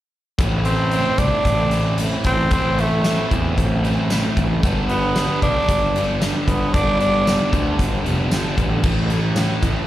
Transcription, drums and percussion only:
0.38 kick medium
0.38 closed hi-hat medium
0.65 closed hi-hat medium
0.91 closed hi-hat medium
1.18 kick medium
1.18 closed hi-hat medium
1.45 kick medium
1.45 closed hi-hat medium
1.71 closed hi-hat medium
1.98 closed hi-hat medium
2.24 kick medium
2.24 closed hi-hat medium
2.51 kick loud
2.51 closed hi-hat medium
2.78 closed hi-hat medium
3.04 snare medium
3.04 closed hi-hat medium
3.04 tambourine medium
3.31 kick medium
3.31 closed hi-hat medium
3.58 kick medium
3.58 closed hi-hat medium
3.85 closed hi-hat soft
4.10 snare medium
4.10 closed hi-hat medium
4.10 tambourine loud
4.37 kick medium
4.37 closed hi-hat medium
4.63 kick loud
4.63 closed hi-hat medium
4.89 closed hi-hat soft
5.16 snare loud
5.16 closed hi-hat medium
5.16 tambourine medium
5.42 kick medium
5.42 closed hi-hat medium
5.69 kick medium
5.69 closed hi-hat medium
5.96 closed hi-hat medium
6.22 snare loud
6.22 closed hi-hat medium
6.22 tambourine loud
6.48 kick medium
6.48 closed hi-hat medium
6.74 kick loud
6.74 closed hi-hat medium
7.00 closed hi-hat medium
7.27 snare medium
7.27 closed hi-hat medium
7.27 tambourine loud
7.53 kick medium
7.53 closed hi-hat medium
7.79 kick medium
7.79 closed hi-hat medium
8.06 closed hi-hat soft
8.31 snare loud
8.31 closed hi-hat medium
8.31 tambourine loud
8.58 kick medium
8.58 closed hi-hat medium
8.83 kick loud
8.83 crash medium
9.10 closed hi-hat medium
9.36 snare loud
9.36 closed hi-hat medium
9.36 tambourine loud
9.63 kick medium
9.63 closed hi-hat medium

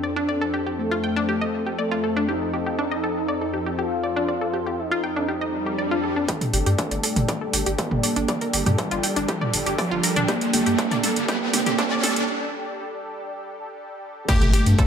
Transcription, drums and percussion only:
6.28 kick loud
6.28 closed hi-hat soft
6.28 mid tom soft
6.41 closed hi-hat soft
6.41 mid tom medium
6.54 open hi-hat loud
6.66 closed hi-hat soft
6.78 kick loud
6.78 closed hi-hat soft
6.78 mid tom soft
6.91 closed hi-hat soft
7.03 open hi-hat medium
7.16 closed hi-hat soft
7.16 mid tom medium
7.28 kick loud
7.28 closed hi-hat soft
7.28 mid tom soft
7.53 open hi-hat loud
7.66 closed hi-hat soft
7.78 kick loud
7.78 closed hi-hat soft
7.78 mid tom medium
7.91 mid tom medium
8.03 open hi-hat loud
8.16 closed hi-hat soft
8.28 kick loud
8.28 closed hi-hat soft
8.28 mid tom medium
8.41 closed hi-hat soft
8.53 open hi-hat loud
8.66 closed hi-hat soft
8.66 mid tom medium
8.78 kick loud
8.78 closed hi-hat soft
8.78 mid tom medium
8.91 closed hi-hat soft
9.03 open hi-hat loud
9.16 closed hi-hat soft
9.29 kick loud
9.29 closed hi-hat soft
9.29 mid tom medium
9.41 mid tom medium
9.54 open hi-hat loud
9.66 closed hi-hat soft
9.78 kick loud
9.78 open hi-hat medium
9.78 mid tom medium
10.04 open hi-hat loud
10.16 closed hi-hat soft
10.16 mid tom medium
10.28 kick loud
10.28 closed hi-hat soft
10.28 mid tom medium
10.41 closed hi-hat soft
10.54 open hi-hat loud
10.54 mid tom medium
10.66 closed hi-hat soft
10.79 kick loud
10.79 closed hi-hat soft
10.79 mid tom medium
10.91 closed hi-hat soft
10.91 mid tom medium
11.04 open hi-hat loud
11.04 mid tom medium
11.16 closed hi-hat soft
11.29 kick loud
11.29 closed hi-hat soft
11.29 mid tom medium
11.54 open hi-hat loud
11.54 mid tom medium
11.66 closed hi-hat soft
11.66 mid tom medium
11.79 kick loud
11.79 closed hi-hat soft
11.79 mid tom medium
12.04 open hi-hat loud
12.04 mid tom medium
12.16 closed hi-hat soft
14.29 kick loud
14.29 closed hi-hat soft
14.29 crash loud
14.41 closed hi-hat soft
14.41 mid tom medium
14.54 open hi-hat loud
14.66 closed hi-hat soft
14.79 kick loud
14.79 closed hi-hat soft

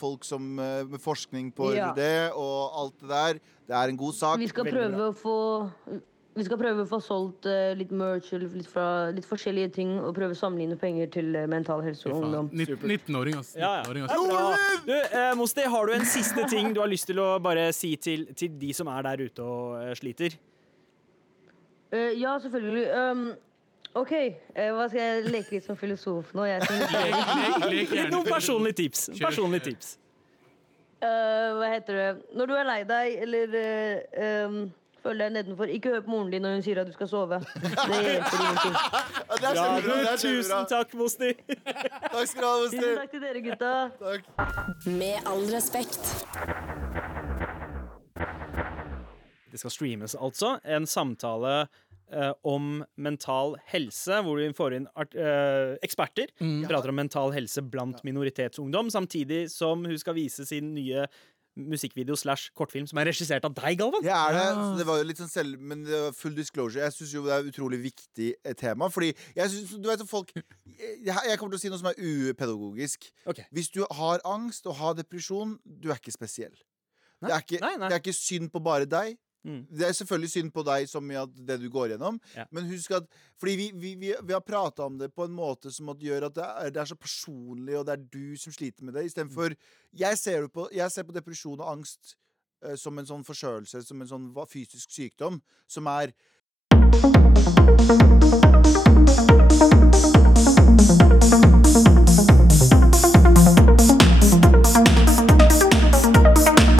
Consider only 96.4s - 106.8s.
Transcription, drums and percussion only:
96.71 kick loud
96.93 open hi-hat medium
97.14 kick loud
97.36 open hi-hat medium
97.57 kick loud
97.79 open hi-hat loud
98.00 kick loud
98.22 open hi-hat medium
98.43 kick loud
98.64 open hi-hat loud
98.86 kick loud
99.07 open hi-hat loud
99.29 kick loud
99.50 open hi-hat loud
99.71 kick loud
99.93 open hi-hat medium
100.14 kick loud
100.36 open hi-hat loud
100.57 kick loud
100.79 open hi-hat medium
101.00 kick loud
101.21 open hi-hat loud
101.43 kick loud
101.64 open hi-hat loud
101.86 kick loud
102.07 open hi-hat loud
102.29 kick loud
102.50 open hi-hat loud
102.71 kick loud
102.93 open hi-hat loud
103.14 kick loud
103.36 open hi-hat loud
103.57 kick loud
103.57 closed hi-hat medium
103.79 open hi-hat loud
103.89 closed hi-hat medium
104.00 kick loud
104.00 snare loud
104.00 closed hi-hat medium
104.22 open hi-hat loud
104.32 closed hi-hat medium
104.43 kick loud
104.43 closed hi-hat medium
104.64 open hi-hat loud
104.75 closed hi-hat medium
104.86 kick loud
104.86 snare loud
104.86 closed hi-hat medium
104.97 snare soft
105.07 open hi-hat medium
105.18 closed hi-hat medium
105.29 kick loud
105.29 closed hi-hat medium
105.39 snare soft
105.50 open hi-hat medium
105.61 closed hi-hat medium
105.71 kick loud
105.71 snare loud
105.71 closed hi-hat medium
105.93 open hi-hat medium
106.04 closed hi-hat medium
106.14 kick loud
106.14 closed hi-hat medium
106.36 open hi-hat loud
106.47 closed hi-hat medium
106.57 kick loud
106.57 snare loud
106.57 closed hi-hat medium

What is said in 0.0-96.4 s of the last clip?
folk som eh, med forskning på Ja. det og alt det der. Det er en god sak. vi skal prøve å få vi skal prøve å få solgt eh, litt merch eller litt, fra, litt forskjellige ting og prøve å samle inn penger til eh, mental helse og ungdom. 19-åring, altså. Ja, ja. 19-åring, Det bra. Du, eh, Mosti, har du en siste ting du har lyst til å bare si til, til de som er der ute og sliter? Uh, ja, selvfølgelig. Um, OK, eh, hva skal jeg leke litt som filosof nå? Jeg. Noen personlige tips. Personlige tips. Uh, hva heter det? Når du er lei deg eller uh, um, føler deg nedenfor, ikke hør på moren din når hun sier at du skal sove. Det hjelper ingenting. Det er kjempebra. tusen takk, Mosti. Takk skal du ha, Mosti. Tusen takk til dere, gutta. Takk. Med all respekt. Det skal streames, altså. En samtale om mental helse, hvor vi får inn art, eh, eksperter. Prater om mental helse blant minoritetsungdom, samtidig som hun skal vise sin nye musikkvideo slash kortfilm, som er regissert av deg, Galvan. Det er det. Det var jo litt sånn selv Men det var full disclosure. Jeg syns jo det er et utrolig viktig eh, tema. Fordi jeg synes, du vet folk jeg, jeg kommer til å si noe som er upedagogisk. Okay. Hvis du har angst og har depresjon, du er ikke spesiell. Det er ikke, Nei, nei. det er ikke synd på bare deg. Mm. Det er selvfølgelig synd på deg som at det du går gjennom, Ja. men husk at Fordi vi, vi, vi, vi har prata om det på en måte som at gjør at det er, det er så personlig, og det er du som sliter med det, istedenfor jeg, ser på- jeg ser på depresjon og angst uh, som en sånn forkjølelse, som en sånn fysisk sykdom, som er